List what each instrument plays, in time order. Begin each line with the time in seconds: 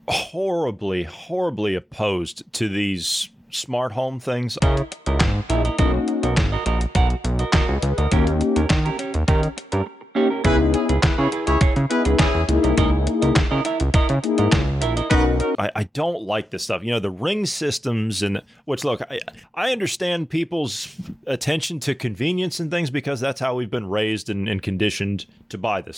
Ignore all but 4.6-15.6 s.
4.62 analog synth bass C#3, clean electric guitar E4 A#4 D#5, kick, closed hi-hat
4.77 muted clean electric guitar stroke, closed hi-hat
4.91 muted clean electric guitar stroke, closed hi-hat
5.06 analog synth bass C#2, clean electric guitar E4 A#4 D#5, closed hi-hat
5.20 analog synth bass G#2, kick, snare, clap, closed hi-hat
5.36 muted clean electric guitar stroke
5.49 analog synth bass A#1, analog polysynth A#3 D#4 E4 G#4, clean electric guitar E4 A#4 E5, closed hi-hat
5.65 clean electric guitar E4 A#4 D#5, closed hi-hat
5.78 analog synth bass B1, analog polysynth A#3 C#4 D#4 E4, clean electric guitar F#4 A#4 D#5, kick, closed hi-hat
5.85 analog polysynth F#4
5.94 muted clean electric guitar stroke
6.08 muted clean electric guitar stroke, closed hi-hat
6.23 analog synth bass B1, clean electric guitar F#4 A#4 D#5, closed hi-hat
6.37 analog synth bass G#1, kick, snare, clap, closed hi-hat
6.52 clean electric guitar F#4 A#4 D#5
6.66 analog synth bass A#1, clean electric guitar F#4 A#4 D#5, closed hi-hat
6.81 muted clean electric guitar stroke, closed hi-hat
6.95 analog synth bass B1, clean electric guitar F#4 A#4 F#5, kick, closed hi-hat
7.10 muted clean electric guitar stroke, closed hi-hat
7.24 analog synth bass B1, muted clean electric guitar stroke, closed hi-hat
7.39 clean electric guitar F#4 A#4 D#5, closed hi-hat
7.53 clean electric guitar F#4 A#4 D#5, kick, snare, clap, closed hi-hat
7.68 analog synth bass C#2, analog polysynth B4 D#5, muted clean electric guitar stroke
7.82 analog synth bass C#2, analog polysynth G#4 B4, muted clean electric guitar stroke, closed hi-hat
7.98 analog synth bass D2, analog polysynth F#4 A#4, clean electric guitar F#4 A#4 D#5, closed hi-hat
8.11 analog synth bass D#2, analog polysynth A#3 C#4 D#4 G4, clean electric guitar C#4 G4 A#4, kick, closed hi-hat
8.27 muted clean electric guitar stroke, closed hi-hat
8.41 muted clean electric guitar stroke, closed hi-hat
8.56 analog synth bass D#2, clean electric guitar C#4 G4 A#4, closed hi-hat
8.70 analog synth bass D#3, kick, snare, clap, closed hi-hat
8.85 clean electric guitar C#4 G4 A#4, closed hi-hat
8.99 clean electric guitar C#4 G4 C#5, closed hi-hat
9.14 analog synth bass D#2, muted clean electric guitar stroke, closed hi-hat
9.28 analog synth bass D#3, clean electric guitar C#4 G4 A#4, kick, closed hi-hat
9.43 muted clean electric guitar stroke, closed hi-hat
9.57 muted clean electric guitar stroke, closed hi-hat
9.72 analog synth bass G2, clean electric guitar C#4 G4 A#4, closed hi-hat
9.86 muted clean electric guitar stroke
10.01 muted clean electric guitar stroke
10.15 analog polysynth A#3 C#4 D#4 G4, clean electric guitar C#4 G4 C#5
10.30 clean electric guitar C#4 G4 A#4
10.44 analog synth bass C#2, analog polysynth B3 D#4 E4 G#4, clean electric guitar E4 G#4 B4, horn section E4 G#4 B4, kick, closed hi-hat
10.60 muted clean electric guitar stroke
10.73 horn section C#4 E4 G#4, muted clean electric guitar stroke, closed hi-hat
10.89 analog synth bass C#2, clean electric guitar E4 G#4 B4, closed hi-hat
11.02 analog synth bass C#3, horn section E4 G#4 B4, kick, snare, clap, closed hi-hat
11.18 analog synth bass C#3, horn section E4 G#4 C#5, clean electric guitar E4 G#4 B4
11.31 clean electric guitar E4 G#4 B4, closed hi-hat
11.47 analog synth bass C#2, horn section E4 G#4 C#5, muted clean electric guitar stroke, closed hi-hat
11.61 analog synth bass C#3, clean electric guitar E4 G#4 C#5, kick, closed hi-hat
11.76 analog synth bass C#3, muted clean electric guitar stroke, closed hi-hat
11.89 analog polysynth B3 D#4 E4 G#4, horn section E4 G#4 B4, muted clean electric guitar stroke, closed hi-hat
12.05 analog synth bass C#2, clean electric guitar E4 G#4 B4, closed hi-hat
12.19 horn section C#4 E4 G#4, clean electric guitar E4 G#4 B4, kick, snare, clap, closed hi-hat
12.34 analog synth bass E2, muted clean electric guitar stroke
12.48 analog synth bass C#2, analog polysynth A#3 D#4 E4 G#4, muted clean electric guitar stroke, closed hi-hat
12.63 analog synth bass C2, clean electric guitar E4 A#4 D#5, closed hi-hat
12.77 analog synth bass C#2, clean electric guitar E4 A#4 D#5, kick, closed hi-hat
12.92 muted clean electric guitar stroke
13.06 muted clean electric guitar stroke, closed hi-hat
13.22 analog synth bass C#2, clean electric guitar E4 A#4 D#5, closed hi-hat
13.35 analog synth bass C#3, muted clean electric guitar stroke, kick, snare, clap, closed hi-hat
13.51 analog synth bass C#3, clean electric guitar E4 A#4 D#5
13.65 clean electric guitar E4 A#4 E5, closed hi-hat
13.80 analog synth bass C#2, muted clean electric guitar stroke, closed hi-hat
13.94 analog synth bass C#3, clean electric guitar E4 A#4 D#5, kick, closed hi-hat
14.09 analog synth bass C#3, muted clean electric guitar stroke, closed hi-hat
14.23 analog polysynth A#3 D#4 E4 G#4, muted clean electric guitar stroke, closed hi-hat
14.38 analog synth bass G#2, clean electric guitar E4 A#4 D#5, closed hi-hat
14.52 analog synth bass C#2, kick, snare, clap, closed hi-hat
14.68 muted clean electric guitar stroke
14.81 analog synth bass A#1, clean electric guitar E4 A#4 E5, closed hi-hat
14.97 clean electric guitar E4 A#4 D#5, closed hi-hat
15.10 analog synth bass B1, analog polysynth C#4 D#4 F#4 A#4, horn section D#4 F#4 B4, clean electric guitar F#4 A#4 D#5, kick, closed hi-hat
15.26 muted clean electric guitar stroke
15.39 horn section D#4 F#4 A#4, muted clean electric guitar stroke, closed hi-hat